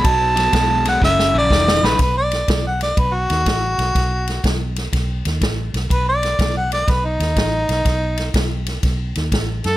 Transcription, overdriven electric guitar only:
X:1
M:4/4
L:1/8
Q:"Swing" 1/4=123
K:Bmix
V:1 name="Overdriven electric guitar" clef=bass
[B,,F,] [B,,F,] [B,,G,] [B,,G,] [F,,C,] [F,,C,] [F,,D,] [F,,D,] | z8 | z8 | z8 |
z8 |]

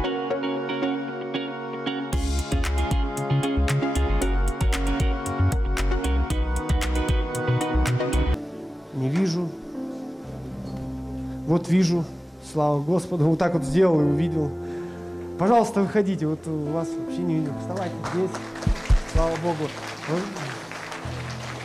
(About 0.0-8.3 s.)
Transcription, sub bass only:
X:1
M:4/4
L:1/16
Q:1/4=115
K:F#
V:1 name="Sub bass" clef=bass
z16 | C,,3 D,, C,,2 z2 C, C, z C,, C, z C,, =G,,, | F,,,3 G,,, F,,,2 z2 F,, F,, z F,,, F,,,2 ^B,,,2 | B,,,3 C,, B,,,2 z2 B,, B,, z B,,, B,, z B,,, ^B,,, |]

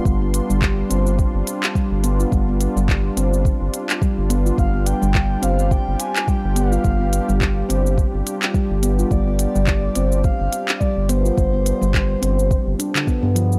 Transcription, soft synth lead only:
X:1
M:4/4
L:1/8
Q:"Swing 16ths" 1/4=106
K:none
V:1 name="Soft synth lead"
z8 | z8 | f g2 f g _a g f- | f3 z4 z |
d4 f2 d c- | c6 z2 |]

